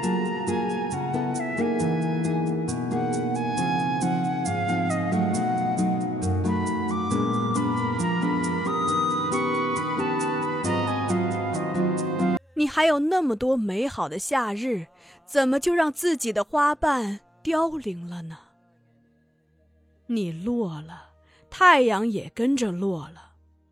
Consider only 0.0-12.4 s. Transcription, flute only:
0.00 0.50 A#5 medium
0.49 0.95 G#5 medium
0.94 1.41 F#5 medium
1.40 1.63 E5 medium
1.62 2.48 G#5 medium
2.93 3.37 F#5 medium
3.36 4.04 G#5 loud
4.02 4.47 F#5 medium
4.45 4.92 F5 loud
4.90 5.14 D#5 medium
5.13 6.01 F#5 medium
6.47 6.92 B5 medium
6.91 7.58 D6 medium
7.57 8.00 B5 medium
8.02 8.25 A#5 medium
8.23 8.69 B5 medium
8.67 9.32 D#6 loud
9.32 9.79 C#6 medium
9.77 10.01 B5 medium
10.00 10.44 A5 medium
10.43 10.65 B5 medium
10.66 10.89 A#5 medium
10.88 11.12 G#5 medium
11.10 11.57 F5 medium
11.56 11.99 D#5 medium
12.21 12.37 F5 medium

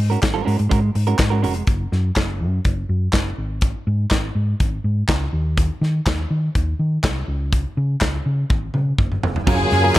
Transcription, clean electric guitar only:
0.10 0.20 G#3 soft
0.10 0.21 C#4 soft
0.10 0.21 F#4 soft
0.10 0.22 A#4 soft
0.21 muted clean electric guitar stroke soft
0.34 0.43 G#3 medium
0.34 0.44 C#4 medium
0.34 0.45 F#4 medium
0.34 0.45 A#4 medium
0.45 0.61 G#3 medium
0.45 0.59 C#4 medium
0.45 0.58 F#4 medium
0.45 0.58 A#4 medium
0.59 muted clean electric guitar stroke medium
0.69 0.90 G#3 medium
0.69 0.82 C#4 medium
0.69 0.82 F#4 medium
0.69 0.81 A#4 medium
0.82 muted clean electric guitar stroke soft
0.94 muted clean electric guitar stroke soft
1.07 1.17 G#3 medium
1.07 1.18 C#4 medium
1.07 1.18 F#4 medium
1.07 1.19 A#4 medium
1.30 1.41 G#3 soft
1.30 1.42 C#4 medium
1.30 1.43 F#4 medium
1.30 1.43 A#4 medium
1.42 1.63 G#3 medium
1.42 1.56 C#4 medium
1.42 1.56 F#4 medium
1.42 1.55 A#4 medium
1.56 muted clean electric guitar stroke medium
9.47 9.67 F#3 loud
9.47 9.60 C#4 medium
9.47 9.60 F4 medium
9.47 9.59 A#4 medium
9.60 muted clean electric guitar stroke soft
9.72 muted clean electric guitar stroke soft
9.84 9.98 F#3 soft
9.84 9.98 C#4 medium
9.84 9.98 F4 medium
9.84 9.98 A#4 medium

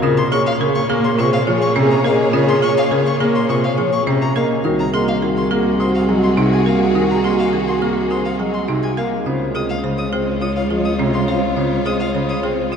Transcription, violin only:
0.17 0.28 C6 medium
0.32 0.42 C#6 medium
0.46 0.57 F5 loud
0.75 0.86 C#6 medium
1.04 1.15 C6 medium
1.19 1.29 C#6 medium
1.33 1.44 F5 loud
1.62 1.72 C#6 medium
1.91 2.01 A#5 medium
2.05 2.16 F5 medium
2.48 2.59 C6 medium
2.62 2.73 C#6 loud
2.77 2.88 F5 medium
3.06 3.17 C#6 medium
3.35 3.46 C6 medium
3.49 3.60 C#6 medium
3.64 3.74 F5 medium
3.92 4.03 C#6 medium
4.21 4.32 A#5 medium
4.36 4.46 F5 medium
4.79 4.90 A#5 medium
4.93 5.04 C6 medium
5.08 5.19 F5 medium
5.37 5.47 C6 medium
5.80 5.91 C6 medium
5.94 6.05 F5 medium
6.23 6.34 C6 medium
6.52 6.63 G#5 medium
6.67 6.77 F5 medium
7.10 7.21 A#5 medium
7.24 7.35 C6 medium
7.39 7.50 F5 medium
7.68 7.78 C6 medium
8.11 8.21 C6 medium
8.25 8.36 F5 medium
8.54 8.65 C6 medium
8.83 8.93 G#5 medium
8.97 9.08 F5 medium
9.55 9.65 D#6 medium
9.69 9.80 F5 medium
9.98 10.09 D#6 medium
10.41 10.52 D#6 medium
10.56 10.67 F5 medium
10.85 10.96 D#6 medium
11.14 11.24 C6 medium
11.28 11.39 F5 medium
11.86 11.96 D#6 medium
12.00 12.11 F5 medium
12.29 12.40 D#6 medium
12.72 12.77 D#6 medium

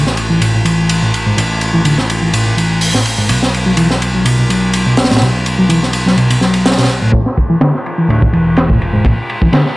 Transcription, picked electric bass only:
0.00 1.35 A1 medium
1.37 3.27 A1 medium
3.30 5.19 B1 medium
5.21 7.11 B1 medium
7.13 7.22 A1 medium
8.09 8.25 D2 medium
8.33 8.99 E1 medium
9.05 9.13 A1 medium

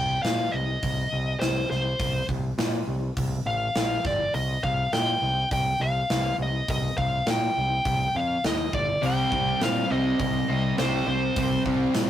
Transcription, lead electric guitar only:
0.00 0.22 G5 loud
0.22 0.53 F5 loud
0.51 1.40 D#5 medium
1.40 1.68 C5 medium
1.71 2.25 C5 medium
3.47 4.06 F5 loud
4.06 4.34 D5 medium
4.35 4.63 D#5 loud
4.64 4.91 F5 loud
4.93 5.47 G5 loud
5.53 5.82 G5 medium
5.81 6.35 F5 medium
6.42 6.68 D#5 medium
6.71 6.97 D#5 loud
6.98 7.28 F5 loud
7.30 8.19 G5 loud
8.16 8.43 F5 medium
8.47 8.74 D#5 medium
8.74 9.04 D5 medium
9.06 9.64 G5 loud
9.63 9.89 F5 loud
9.92 10.75 D#5 medium
10.79 11.06 C5 medium
11.08 11.62 C5 medium

